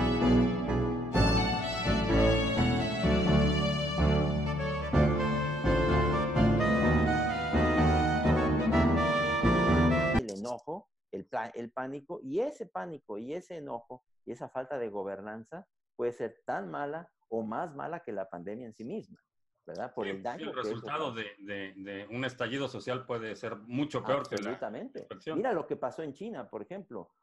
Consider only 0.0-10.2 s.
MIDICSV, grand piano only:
0, 0, Header, 1, 2, 480
1, 0, Start_track
1, 0, Tempo, 473186
1, 1167, Time_signature, 4, 2, 24, 8
1, 10335, End_track
2, 0, Start_track
2, 0, Title_t, "Grand piano"
2, 0, Program_c, 0, 0
2, 0, Note_on_c, 0, 35, 48
2, 0, Note_on_c, 0, 47, 55
2, 0, Note_on_c, 0, 52, 43
2, 0, Note_on_c, 0, 59, 36
2, 0, Note_on_c, 0, 62, 37
2, 0, Note_on_c, 0, 68, 47
2, 169, Note_off_c, 0, 52, 0
2, 169, Note_off_c, 0, 59, 0
2, 171, Note_off_c, 0, 35, 0
2, 172, Note_off_c, 0, 47, 0
2, 172, Note_off_c, 0, 62, 0
2, 174, Note_off_c, 0, 68, 0
2, 210, Note_on_c, 0, 52, 70
2, 211, Note_on_c, 0, 59, 52
2, 212, Note_on_c, 0, 35, 74
2, 217, Note_on_c, 0, 47, 74
2, 217, Note_on_c, 0, 68, 75
2, 219, Note_on_c, 0, 62, 60
2, 412, Note_off_c, 0, 35, 0
2, 412, Note_off_c, 0, 52, 0
2, 412, Note_off_c, 0, 59, 0
2, 415, Note_off_c, 0, 47, 0
2, 415, Note_off_c, 0, 68, 0
2, 416, Note_off_c, 0, 62, 0
2, 681, Note_on_c, 0, 52, 43
2, 682, Note_on_c, 0, 59, 38
2, 682, Note_on_c, 0, 62, 38
2, 683, Note_on_c, 0, 35, 51
2, 683, Note_on_c, 0, 47, 51
2, 687, Note_on_c, 0, 68, 49
2, 885, Note_off_c, 0, 52, 0
2, 886, Note_off_c, 0, 47, 0
2, 886, Note_off_c, 0, 59, 0
2, 886, Note_off_c, 0, 62, 0
2, 887, Note_off_c, 0, 35, 0
2, 888, Note_off_c, 0, 68, 0
2, 1157, Note_on_c, 0, 33, 81
2, 1158, Note_on_c, 0, 45, 75
2, 1158, Note_on_c, 0, 54, 66
2, 1158, Note_on_c, 0, 57, 65
2, 1160, Note_on_c, 0, 62, 62
2, 1162, Note_on_c, 0, 69, 72
2, 1362, Note_off_c, 0, 33, 0
2, 1363, Note_off_c, 0, 45, 0
2, 1363, Note_off_c, 0, 54, 0
2, 1363, Note_off_c, 0, 57, 0
2, 1364, Note_off_c, 0, 62, 0
2, 1365, Note_off_c, 0, 69, 0
2, 1881, Note_on_c, 0, 45, 50
2, 1882, Note_on_c, 0, 54, 46
2, 1882, Note_on_c, 0, 57, 41
2, 1883, Note_on_c, 0, 33, 53
2, 1885, Note_on_c, 0, 62, 42
2, 1885, Note_on_c, 0, 69, 47
2, 2084, Note_off_c, 0, 33, 0
2, 2084, Note_off_c, 0, 45, 0
2, 2084, Note_off_c, 0, 54, 0
2, 2084, Note_off_c, 0, 57, 0
2, 2085, Note_off_c, 0, 62, 0
2, 2085, Note_off_c, 0, 69, 0
2, 2112, Note_on_c, 0, 52, 66
2, 2117, Note_on_c, 0, 33, 79
2, 2118, Note_on_c, 0, 57, 61
2, 2120, Note_on_c, 0, 45, 71
2, 2121, Note_on_c, 0, 61, 62
2, 2124, Note_on_c, 0, 69, 75
2, 2319, Note_off_c, 0, 52, 0
2, 2321, Note_off_c, 0, 33, 0
2, 2321, Note_off_c, 0, 57, 0
2, 2323, Note_off_c, 0, 45, 0
2, 2323, Note_off_c, 0, 61, 0
2, 2325, Note_off_c, 0, 69, 0
2, 2596, Note_on_c, 0, 57, 43
2, 2597, Note_on_c, 0, 52, 45
2, 2598, Note_on_c, 0, 28, 51
2, 2600, Note_on_c, 0, 69, 47
2, 2601, Note_on_c, 0, 40, 53
2, 2602, Note_on_c, 0, 61, 43
2, 2800, Note_off_c, 0, 57, 0
2, 2801, Note_off_c, 0, 28, 0
2, 2801, Note_off_c, 0, 52, 0
2, 2802, Note_off_c, 0, 69, 0
2, 2803, Note_off_c, 0, 40, 0
2, 2803, Note_off_c, 0, 61, 0
2, 3072, Note_on_c, 0, 54, 82
2, 3074, Note_on_c, 0, 57, 80
2, 3076, Note_on_c, 0, 50, 73
2, 3228, Note_off_c, 0, 54, 0
2, 3230, Note_off_c, 0, 57, 0
2, 3231, Note_off_c, 0, 50, 0
2, 3307, Note_on_c, 0, 57, 85
2, 3309, Note_on_c, 0, 54, 80
2, 3311, Note_on_c, 0, 50, 81
2, 3465, Note_off_c, 0, 57, 0
2, 3467, Note_off_c, 0, 50, 0
2, 3467, Note_off_c, 0, 54, 0
2, 4033, Note_on_c, 0, 54, 72
2, 4035, Note_on_c, 0, 50, 74
2, 4035, Note_on_c, 0, 57, 80
2, 4190, Note_off_c, 0, 54, 0
2, 4191, Note_off_c, 0, 50, 0
2, 4191, Note_off_c, 0, 57, 0
2, 4999, Note_on_c, 0, 50, 61
2, 5000, Note_on_c, 0, 38, 74
2, 5000, Note_on_c, 0, 57, 56
2, 5002, Note_on_c, 0, 60, 50
2, 5002, Note_on_c, 0, 65, 61
2, 5205, Note_off_c, 0, 38, 0
2, 5205, Note_off_c, 0, 50, 0
2, 5205, Note_off_c, 0, 57, 0
2, 5206, Note_off_c, 0, 60, 0
2, 5206, Note_off_c, 0, 65, 0
2, 5718, Note_on_c, 0, 50, 62
2, 5722, Note_on_c, 0, 33, 64
2, 5723, Note_on_c, 0, 57, 54
2, 5724, Note_on_c, 0, 45, 71
2, 5724, Note_on_c, 0, 60, 56
2, 5729, Note_on_c, 0, 65, 65
2, 5926, Note_off_c, 0, 50, 0
2, 5928, Note_off_c, 0, 33, 0
2, 5929, Note_off_c, 0, 45, 0
2, 5929, Note_off_c, 0, 57, 0
2, 5929, Note_off_c, 0, 60, 0
2, 5931, Note_off_c, 0, 65, 0
2, 5964, Note_on_c, 0, 50, 76
2, 5965, Note_on_c, 0, 57, 53
2, 5966, Note_on_c, 0, 38, 66
2, 5967, Note_on_c, 0, 60, 55
2, 5971, Note_on_c, 0, 65, 70
2, 6169, Note_off_c, 0, 50, 0
2, 6169, Note_off_c, 0, 57, 0
2, 6170, Note_off_c, 0, 38, 0
2, 6170, Note_off_c, 0, 60, 0
2, 6172, Note_off_c, 0, 65, 0
2, 6443, Note_on_c, 0, 57, 58
2, 6445, Note_on_c, 0, 50, 62
2, 6448, Note_on_c, 0, 33, 71
2, 6448, Note_on_c, 0, 45, 70
2, 6448, Note_on_c, 0, 60, 58
2, 6449, Note_on_c, 0, 65, 70
2, 6648, Note_off_c, 0, 57, 0
2, 6650, Note_off_c, 0, 50, 0
2, 6651, Note_off_c, 0, 33, 0
2, 6651, Note_off_c, 0, 45, 0
2, 6651, Note_off_c, 0, 60, 0
2, 6652, Note_off_c, 0, 65, 0
2, 6736, Note_on_c, 0, 36, 42
2, 6802, Note_on_c, 0, 37, 47
2, 6803, Note_off_c, 0, 36, 0
2, 6859, Note_on_c, 0, 38, 66
2, 6867, Note_off_c, 0, 37, 0
2, 6916, Note_on_c, 0, 39, 78
2, 6919, Note_on_c, 0, 51, 66
2, 6921, Note_on_c, 0, 59, 53
2, 6922, Note_on_c, 0, 57, 54
2, 6923, Note_on_c, 0, 66, 69
2, 6925, Note_off_c, 0, 38, 0
2, 7125, Note_off_c, 0, 39, 0
2, 7127, Note_off_c, 0, 51, 0
2, 7128, Note_off_c, 0, 59, 0
2, 7129, Note_off_c, 0, 57, 0
2, 7129, Note_off_c, 0, 66, 0
2, 7637, Note_on_c, 0, 51, 70
2, 7638, Note_on_c, 0, 59, 56
2, 7639, Note_on_c, 0, 39, 69
2, 7639, Note_on_c, 0, 57, 57
2, 7645, Note_on_c, 0, 66, 70
2, 7846, Note_off_c, 0, 59, 0
2, 7847, Note_off_c, 0, 39, 0
2, 7847, Note_off_c, 0, 51, 0
2, 7847, Note_off_c, 0, 57, 0
2, 7850, Note_off_c, 0, 66, 0
2, 7873, Note_on_c, 0, 57, 56
2, 7875, Note_on_c, 0, 39, 77
2, 7876, Note_on_c, 0, 51, 72
2, 7876, Note_on_c, 0, 66, 67
2, 7879, Note_on_c, 0, 59, 54
2, 8084, Note_off_c, 0, 57, 0
2, 8085, Note_off_c, 0, 39, 0
2, 8086, Note_off_c, 0, 51, 0
2, 8086, Note_off_c, 0, 66, 0
2, 8087, Note_off_c, 0, 59, 0
2, 8358, Note_on_c, 0, 51, 69
2, 8360, Note_on_c, 0, 39, 80
2, 8361, Note_on_c, 0, 57, 58
2, 8362, Note_on_c, 0, 59, 58
2, 8365, Note_on_c, 0, 66, 68
2, 8568, Note_off_c, 0, 39, 0
2, 8568, Note_off_c, 0, 57, 0
2, 8569, Note_off_c, 0, 59, 0
2, 8570, Note_off_c, 0, 51, 0
2, 8571, Note_off_c, 0, 66, 0
2, 8669, Note_on_c, 0, 37, 47
2, 8730, Note_off_c, 0, 37, 0
2, 8730, Note_on_c, 0, 38, 56
2, 8791, Note_off_c, 0, 38, 0
2, 8791, Note_on_c, 0, 39, 69
2, 8841, Note_on_c, 0, 55, 63
2, 8842, Note_on_c, 0, 50, 64
2, 8842, Note_on_c, 0, 58, 55
2, 8843, Note_on_c, 0, 52, 71
2, 8844, Note_on_c, 0, 40, 75
2, 8844, Note_on_c, 0, 64, 73
2, 8851, Note_off_c, 0, 39, 0
2, 9048, Note_off_c, 0, 50, 0
2, 9048, Note_off_c, 0, 52, 0
2, 9048, Note_off_c, 0, 55, 0
2, 9048, Note_off_c, 0, 58, 0
2, 9049, Note_off_c, 0, 40, 0
2, 9049, Note_off_c, 0, 64, 0
2, 9554, Note_on_c, 0, 50, 65
2, 9558, Note_on_c, 0, 34, 72
2, 9558, Note_on_c, 0, 55, 56
2, 9559, Note_on_c, 0, 46, 66
2, 9560, Note_on_c, 0, 58, 56
2, 9562, Note_on_c, 0, 64, 65
2, 9763, Note_off_c, 0, 50, 0
2, 9765, Note_off_c, 0, 34, 0
2, 9765, Note_off_c, 0, 55, 0
2, 9766, Note_off_c, 0, 46, 0
2, 9766, Note_off_c, 0, 58, 0
2, 9767, Note_off_c, 0, 64, 0
2, 9801, Note_on_c, 0, 50, 63
2, 9803, Note_on_c, 0, 40, 71
2, 9803, Note_on_c, 0, 52, 72
2, 9804, Note_on_c, 0, 55, 58
2, 9806, Note_on_c, 0, 58, 57
2, 9807, Note_on_c, 0, 64, 65
2, 10006, Note_off_c, 0, 50, 0
2, 10007, Note_off_c, 0, 40, 0
2, 10007, Note_off_c, 0, 52, 0
2, 10008, Note_off_c, 0, 55, 0
2, 10009, Note_off_c, 0, 58, 0
2, 10009, Note_off_c, 0, 64, 0
2, 10278, Note_on_c, 0, 50, 69
2, 10284, Note_on_c, 0, 46, 72
2, 10284, Note_on_c, 0, 55, 59
2, 10285, Note_on_c, 0, 34, 78
2, 10285, Note_on_c, 0, 64, 69
2, 10286, Note_on_c, 0, 58, 55
2, 10335, Note_off_c, 0, 34, 0
2, 10335, Note_off_c, 0, 46, 0
2, 10335, Note_off_c, 0, 50, 0
2, 10335, Note_off_c, 0, 55, 0
2, 10335, Note_off_c, 0, 58, 0
2, 10335, Note_off_c, 0, 64, 0
2, 10335, End_track
0, 0, End_of_file